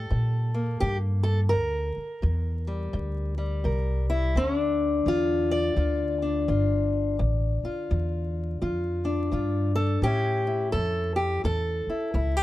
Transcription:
Already playing: G3 A4
0.11 G2 A#2
0.54 A#3
0.80 G2 G4
1.23 A4
1.49 D2 G2 A#4
1.96 muted upright bass stroke
2.22 E2 G2
2.67 G3
2.93 D2 G2
3.38 G3
3.64 C2 G2 A#4
4.10 E4
4.35 D2 D3 C#4
4.57 D4
5.06 D2 E2 F4
5.51 D5
5.76 D2 F4
6.22 D4
6.48 G1 D2 F4
7.19 A1 D2
7.63 F4, muted upright bass stroke
7.91 D2 E2
8.62 D2 F2 F4
9.05 D4
9.32 D2 G2 F4
9.75 A4
10.02 A2 C#4 E4 G4
10.47 E4
10.72 F2 A2 A4
11.16 G4
11.44 E2 A2 A4
11.87 E4, muted upright bass stroke
12.14 C#2 A2 E4
12.37 G4

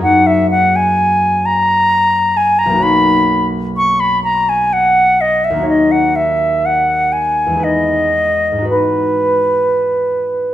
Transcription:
Already playing: F#2 A#3 D#4 G#4 A#4
0.00 C#5 F#5
0.27 E5
0.51 F#5
0.76 G#5
1.46 A#5
2.37 G#5
2.59 A#5
2.66 B1 A#3
2.73 D#4 F#4
2.79 C#5 B5
3.77 C#6
4.00 B5
4.24 A#5
4.49 G#5
4.73 F#5
5.21 D#5
5.44 E5
5.50 D#2 A#3
5.56 D#4 F#4
5.63 C#5
5.69 D#5
5.91 F#5
6.16 E5
6.66 F#5
7.12 G#5
7.47 E2 G#3
7.53 D#4 G#4
7.59 B4
7.64 D#5
8.52 G#2 G#3
8.58 D#4 F#4
8.65 B4
8.70 B4

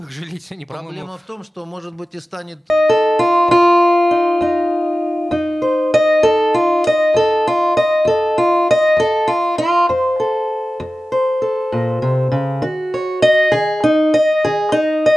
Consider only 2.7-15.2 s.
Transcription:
Already playing: F2 D#4 D#5
2.89 A4
3.19 F4
3.48 F2 F4
4.11 D#4
4.41 F2 D#4
5.31 F2 D#4
5.62 C5
5.94 D#5
6.23 F2 A4
6.54 F4
6.87 D#5
7.14 F2 A4
7.47 F4
7.77 D#5
8.05 F2 A4
8.38 F4
8.71 D#5
8.97 F2 A4
9.28 F4
9.58 F4
9.89 F2 C5
10.20 A4
10.80 F2
11.12 C5
11.42 A4
11.72 A#2
12.02 C3
12.32 C#3
12.62 D#3 F#4
12.94 C#5
13.22 D#5
13.52 D#3 G#4
13.84 D#4
14.14 D#5
14.45 D#3 G#4
14.72 D#4
15.06 D#5

